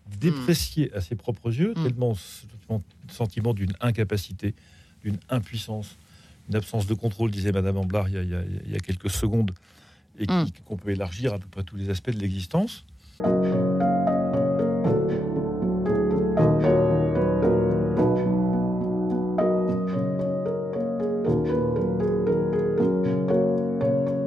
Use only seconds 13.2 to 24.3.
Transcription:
<<
  \new Staff \with { instrumentName = "Felt piano" } { \time 3/4 \key fis \major \tempo 4 = 116 << { dis''8 cis''8 eis''8 dis''8 cis''8 ais'8 | a'2 gis'8 a'8 | dis''8 cis''4 b'8 ais'4 | b'2 r8 dis''8~ |
dis''8 cis''8 cis''8 ais'8 cis''8 gis'8 | ais'8 b'8 ais'8 gis'8 ais'8 gis'8 | ais'4 cis''4 cis''8 cis''8 | } \\ { <fis' ais'>4. r4. | <d' fis'>2 r4 | <fis' ais'>8 <fis' ais'>4. <dis' fis'>4 | <dis' fis'>2 r8 <fis' ais'>8~ |
<fis' ais'>4 r2 | <cis' fis'>4. r4. | <cis' fis'>4 <fis' ais'>4. r8 | } >> }
  \new Staff \with { instrumentName = "Felt piano" } { \clef bass \time 3/4 \key fis \major <fis,, fis,>8 cis8 ais8 cis'8 cis8 ais8 | <d,, d,>8 a,8 d8 fis8 a,8 d8 | <dis,, dis,>8 ais,8 dis8 fis8 ais,8 dis8 | <b,, b,>8 fis8 b8 fis8 b8 fis8 |
fis,8 cis8 cis'4 ais4 | dis,8 ais,8 fis4 dis4 | fis,8 cis8 ais4 cis4 | }
>>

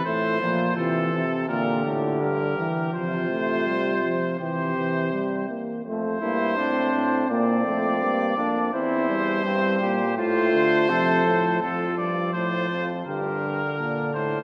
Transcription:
<<
  \new Staff \with { instrumentName = "Trumpet" } { \time 4/4 \key f \major \tempo 4 = 83 c''4 a'4 bes'8 r8 bes'4 | c''2 c''4. r8 | c''2 d''2 | c''2 c''2 |
a'8 d''8 c''4 bes'4. c''8 | }
  \new Staff \with { instrumentName = "Flugelhorn" } { \time 4/4 \key f \major f'2 g'2 | f'2 g'4. r8 | r8 e'8 d'4 c'4. d'8 | e'4 c'8 g'8 f'4 a'4 |
f'4 f'4 g'4 d'4 | }
  \new Staff \with { instrumentName = "Trombone" } { \clef bass \time 4/4 \key f \major a8 f8 e8 r8 d4. e8 | f8 a8 g8 f8 e8 e8 g8 bes8 | a8 bes8 c'4 bes8 a8 bes8 bes8 | c'8 g4. a4 f4 |
f2 d2 | }
  \new Staff \with { instrumentName = "Euphonium" } { \clef bass \time 4/4 \key f \major a,8 bes,8 c8 c8 bes,8 a,8 g,8 r8 | c2 c4. r8 | f,8 g,8 a,8 a,8 bes,8 f,8 g,8 f,8 | e,4 g,8 bes,8 a,8 d8 c8 a,8 |
f,8 g,8 a,8 f,8 g,4 bes,8 a,8 | }
>>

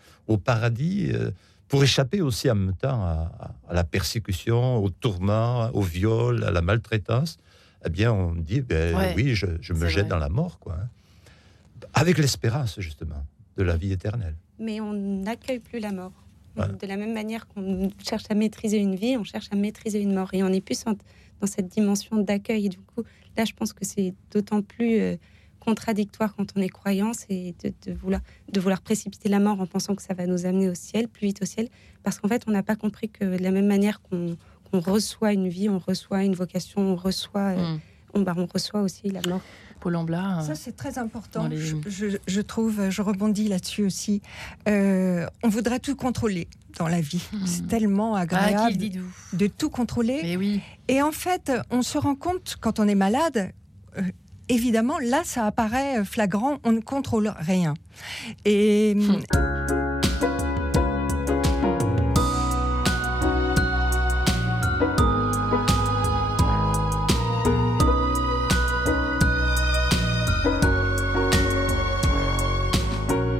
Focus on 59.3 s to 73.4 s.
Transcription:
<<
  \new Staff \with { instrumentName = "Glockenspiel" } { \time 4/4 \key b \lydian \tempo 4 = 85 eis'''2. r4 | dis'''4 fis'''4 fis'''4. eis'''8 | dis'''4 dis'''4 b''4. r8 | dis'''4 fis'''4 fis'''4 r8 eis'''8 |
fis'''4 ais'''2 r4 | }
  \new Staff \with { instrumentName = "Violin section" } { \time 4/4 \key b \lydian r1 | <fis' fis''>1 | <gis' gis''>2. <ais ais''>4 | <b' b''>2 <dis'' dis'''>2 |
<cis'' cis'''>1 | }
  \new Staff \with { instrumentName = "Grand piano" } { \time 4/4 \key b \lydian <cis' eis' gis'>8 <cis' eis' gis'>8. <cis' eis' b'>8. <cis' eis' b'>8. <cis' eis' gis'>8 <cis' eis' ais'>8. | <cis' dis' b'>4~ <cis' dis' b'>16 r16 <cis' dis' fis'>4.~ <cis' dis' fis'>16 r8 <cis' dis' b'>16 | <b gis' ais'>8. <b gis' b'>4.~ <b gis' b'>16 r4 <b gis' ais'>8 | <cis' dis' ais' b'>4~ <cis' dis' ais' b'>16 r16 <cis' dis' b'>4.~ <cis' dis' b'>16 r8 <cis' dis' b'>16 |
<cis' fis' ais'>8. <cis' fis' ais'>4.~ <cis' fis' ais'>16 r4 <cis' fis' ais'>8 | }
  \new Staff \with { instrumentName = "Grand piano" } { \clef bass \time 4/4 \key b \lydian cis4. r2 r8 | b,4. r2 r8 | gis,4. r2 r8 | b,4. r2 r8 |
r1 | }
  \new Staff \with { instrumentName = "Upright bass" } { \clef bass \time 4/4 \key b \lydian cis,2 cis,4. ais,,8 | b,,4 b,,4 b,,4 ais,,8 fis,,8 | gis,,4 gis,,4 gis,,4 ais,,8 ais,,8 | b,,4 b,,4 b,,4 ais,,8 eis,,8 |
fis,,4 fis,,4 fis,,4 gis,,8 ais,,8 | }
  \new DrumStaff \with { instrumentName = "Drums" } \drummode { \time 4/4 <hh bd>8 hh8 <hh bd sn>16 hh16 <hh tomfh>16 tomfh16 <hh bd>8 <hh tomfh>16 hh16 <hh bd sn>16 tommh16 <hh toml>16 tomfh16 | <cymc hh bd>8 hh8 <hh bd sn>16 hh16 <hh tomfh>8 <hh bd>8 hh16 hh16 <hh bd sn>8 <hh tomfh>8 | <hh bd>8 hh8 <hh bd sn>16 hh16 <hh tomfh>8 <hh bd>8 hh16 hh16 <hh bd sn>8 <hh tomfh>8 | <hh bd>8 hh8 <hh bd sn>16 hh16 <hh tomfh>8 <hh bd>8 hh16 hh16 <hh bd sn>8 <hh tomfh>8 |
<hh bd>8 hh8 <hh bd sn>16 hh16 <hh tomfh>8 <hh bd>8 hh8 <hh bd sn>16 sn16 hh8 | }
>>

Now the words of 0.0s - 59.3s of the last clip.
au paradis, euh, pour échapper aussi en même temps à, la persécution, au tourment, au viol, à la maltraitance, eh bien, on dit, ben, oui, je, me jette dans la mort, quoi. Hein. Avec l'espérance, justement, de la vie éternelle. Mais on n'accueille plus la mort. De la même manière qu'on cherche à maîtriser une vie, on cherche à maîtriser une mort. Et on est plus dans cette dimension d'accueil. Et du coup, là, je pense que c'est d'autant plus euh, contradictoire quand on est croyant, c'est de, vouloir, de vouloir précipiter la mort en pensant que ça va nous amener au ciel, plus vite au ciel. Parce qu'en fait, on n'a pas compris que de la même manière qu'on reçoit une vie, on reçoit une vocation, on reçoit, euh, mm. on, bah, on reçoit aussi la mort. Paul Amblat. Ça, c'est très important. Je, trouve, je rebondis là-dessus aussi. Euh, on voudrait tout contrôler dans la vie. Hmm. C'est tellement ah, agréable de tout contrôler. Mais oui. Et en fait, on se rend compte quand on est malade. Euh, évidemment, là, ça apparaît flagrant, on ne contrôle rien. Et, hmm.